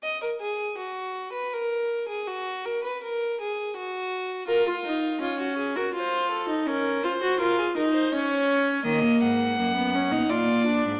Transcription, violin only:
\new Staff \with { instrumentName = "Violin" } { \time 3/4 \key bes \phrygian \tempo 4 = 82 ees''16 bes'16 aes'8 ges'8. ces''16 bes'8. aes'16 | ges'8 bes'16 ces''16 bes'8 aes'8 ges'4 | f'4 f'16 ges'16 aes'16 bes'16 c''8 a'8 | bes'8 c''8 bes'16 aes'16 bes'16 c''16 des''4 |
ees''8 ges''4. d''4 | }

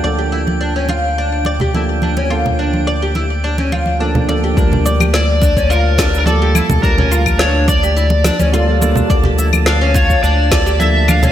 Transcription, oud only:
\new Staff \with { instrumentName = "Oud" } { \time 4/4 \key g \dorian \tempo 4 = 106 d''16 g'16 e'16 r16 d'16 cis'16 f'8 d'8 d''16 g'16 e'16 r16 d'16 cis'16 | f'8 d'8 d''16 g'16 e'16 r16 d'16 cis'16 f'8 d'8 d''16 g'16 | d'8 d''16 g'16 e'16 r16 d'16 cis'16 f'8 d'8 d''16 g'16 e'16 r16 | d'16 cis'16 f'8 d'8 d''16 g'16 e'16 r16 d'16 cis'16 f'8 d'8 |
d''16 g'16 e'16 r16 d'16 cis'16 f'8 d'8 d''16 g'16 e'16 r16 d'16 cis'16 | }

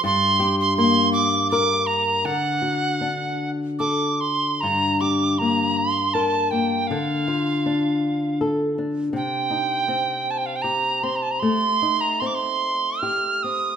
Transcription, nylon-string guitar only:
\new Staff \with { instrumentName = "Nylon-string guitar" } { \time 3/4 \key g \minor \tempo 4 = 80 g,8 g'8 bes4 bes'4 | d8 fis'8 d'4 a'4 | g,8 g'8 bes4 bes'8 bes8 | d8 f'8 d'4 a'8 d'8 |
c8 ees'8 c'4 g'8 c'8 | a8 ees'8 c'4 g'8 c'8 | }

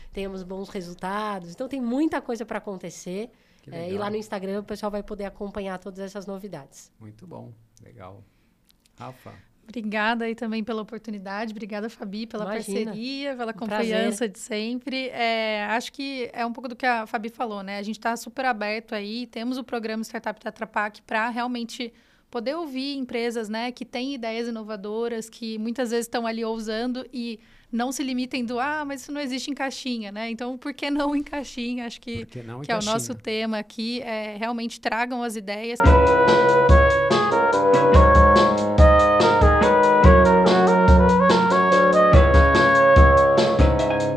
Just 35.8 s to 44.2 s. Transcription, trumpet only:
\new Staff \with { instrumentName = "Trumpet" } { \time 5/4 \key cis \dorian \tempo 4 = 144 b'2 cis''4 gis'8 ais'8 b'4 | cis''4~ cis''16 r8. dis''4 ais'8 gis'8 b'4 | cis''8 ais'8 fis'8 ais'8. b'8 cis''16 ais'8 cis''4 dis''8 | cis''1 r4 | }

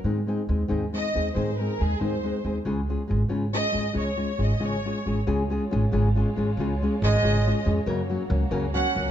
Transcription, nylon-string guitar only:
\new Staff \with { instrumentName = "Nylon-string guitar" } { \time 6/8 \key des \major \tempo 4. = 92 <aes, ees aes c' ees' aes'>8 <aes c' ees' aes'>8 <aes c' ees' aes'>8 <aes, ees aes c' ees' aes'>8 <aes c' ees' aes'>8 <aes c' ees' aes'>8 | <aes, ees aes c' ees' aes'>8 <aes c' ees' aes'>8 <aes c' ees' aes'>8 <aes, ees aes c' ees' aes'>8 <aes c' ees' aes'>8 <aes c' ees' aes'>8 | <des aes des' f' aes'>8 <aes des' f' aes'>8 <aes des' f' aes'>8 <des aes des' f' aes'>8 <aes des' f' aes'>8 <aes des' f' aes'>8 | <des aes des' f' aes'>8 <aes des' f' aes'>8 <aes des' f' aes'>8 <des aes des' f' aes'>8 <aes des' f' aes'>8 <aes des' f' aes'>8 |
<des aes des' f' aes'>8 <aes des' f' aes'>8 <aes des' f' aes'>8 <des aes des' f' aes'>8 <aes des' f' aes'>8 <aes des' f' aes'>8 | <des aes des' f' aes'>8 <aes des' f' aes'>8 <aes des' f' aes'>8 <des aes des' f' aes'>8 <aes des' f' aes'>8 <aes des' f' aes'>8 | <ges, des ges bes des' bes'>8 <ges bes des' bes'>8 <ges bes des' bes'>8 <ges, des ges bes des' bes'>8 <ges bes des' bes'>8 <ges bes des' bes'>8 | }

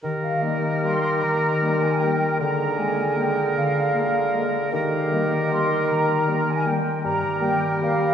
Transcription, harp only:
\new Staff \with { instrumentName = "Harp" } { \time 3/4 \key ees \major \tempo 4 = 153 ees8 g8 ees'8 bes'8 g'4 | ees8 g8 ees'4 g'8 bes'8 | d8 d'8 aes8 f'8 bes'8 f'8 | d8 d'8 aes8 f'8 bes'8 f'8 |
ees8 ees'8 g4 bes'4 | ees8 ees'8 g8 g'8 bes'8 g'8 | g,8 ees8 g4 bes'4 | }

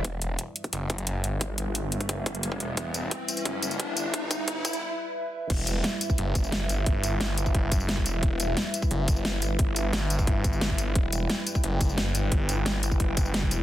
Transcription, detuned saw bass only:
\new Staff \with { instrumentName = "Detuned saw bass" } { \clef bass \time 4/4 \key e \minor \tempo 4 = 176 e,,8 e,,8 r4 fis,,4. g,,8~ | g,,2 fis,,4. e,,8 | e,,8 e,,8 r4 fis,,4. g,,8~ | g,,2 r2 |
e,,8 e,,8 r4 fis,,4. g,,8~ | g,,2 fis,,4. e,,8 | e,,8 e,,8 r4 fis,,4. g,,8~ | g,,2 g,,2 |
e,,8 e,,8 r4 fis,,4. g,,8~ | g,,2 fis,,4. e,,8 | }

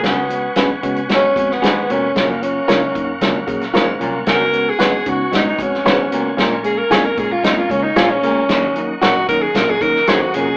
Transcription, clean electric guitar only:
\new Staff \with { instrumentName = "Clean electric guitar" } { \time 4/4 \key des \mixolydian \tempo 4 = 114 r4 <des' ges' ces''>8 r4. <des' ges' ces''>8 r8 | r4 <f' bes' des''>8 r4. <f' bes' des''>8 r8 | r4 <ges' ces'' des''>8 r4. <ges' ces'' des''>8 r8 | r4 <f' aes' des''>8 r4. <f' aes' des''>8 r8 |
r4 <ges' bes' des''>8 r4. <ges' bes' des''>8 r8 | }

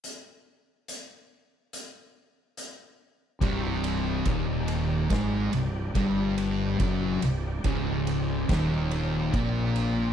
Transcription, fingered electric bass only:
\new Staff \with { instrumentName = "Fingered electric bass" } { \clef bass \time 4/4 \key c \minor \tempo 4 = 71 r1 | c,,4 ees,,4 aes,,8 c,,8 g,,4 | fis,,8 c,,8 des,,4 ees,,4 bes,,4 | }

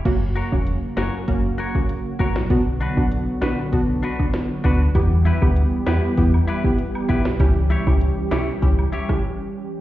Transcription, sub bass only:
\new Staff \with { instrumentName = "Sub bass" } { \clef bass \time 4/4 \key fis \phrygian \tempo 4 = 98 fis,,8. e,,8 r16 fis,,16 r16 fis,,8 r4 ais,,8 | b,,8. b,,8 r16 ais,,16 r16 b,,8 r4 d,8 | e,8. d,8 r16 e,16 r16 e,8 r4 b,,8 | cis,8. cis,8 r16 b,,16 r16 cis,8 r4. | }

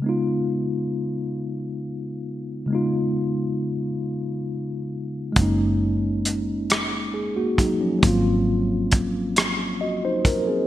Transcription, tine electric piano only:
<<
  \new Staff \with { instrumentName = "Tine electric piano" } { \time 6/8 \key cis \mixolydian \tempo 4. = 45 r2. | r2. | r2 gis'16 <ais fis'>16 <fis dis'>16 <eis cis'>16~ | <eis cis'>16 r4. r16 <fis' dis''>16 <dis' bis'>16 ais'16 <bis gis'>16 | }
  \new Staff \with { instrumentName = "Tine electric piano" } { \time 6/8 \key cis \mixolydian <cis gis b dis' eis'>2. | <cis gis b dis' eis'>2. | <gis ais cis' dis'>2 r4 | <fis ais bis eis'>2. | }
>>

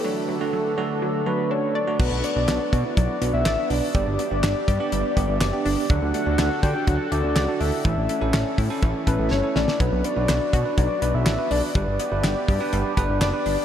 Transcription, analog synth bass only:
\new Staff \with { instrumentName = "Analog synth bass" } { \clef bass \time 4/4 \key b \minor \tempo 4 = 123 r1 | b,,16 b,,16 r16 b,,16 b,,16 r16 b,16 r16 b,,16 r16 b,,16 b,,16 a,,16 r16 b,,16 r16 | g,,16 g,,16 r16 g,,16 g,,16 r16 g,16 r16 g,,16 r16 g,,16 g,,16 fis,,16 r16 g,,16 r16 | d,16 d,16 r16 d,16 d,16 r16 d16 r16 d,16 r16 d,16 d,16 cis,16 r16 d,16 r16 |
a,,16 a,,16 r16 a,,16 a,,16 r16 a,16 r16 a,,16 r16 a,,16 a,,16 g,,16 r16 a,,16 r16 | b,,16 b,,16 r16 b,,16 b,,16 r16 b,16 r16 b,,16 r16 b,,16 b,,16 a,,16 r16 b,,16 r16 | g,,16 g,,16 r16 g,,16 g,,16 r16 g,16 r16 g,,16 r16 g,,16 g,,16 fis,,16 r16 g,,16 r16 | }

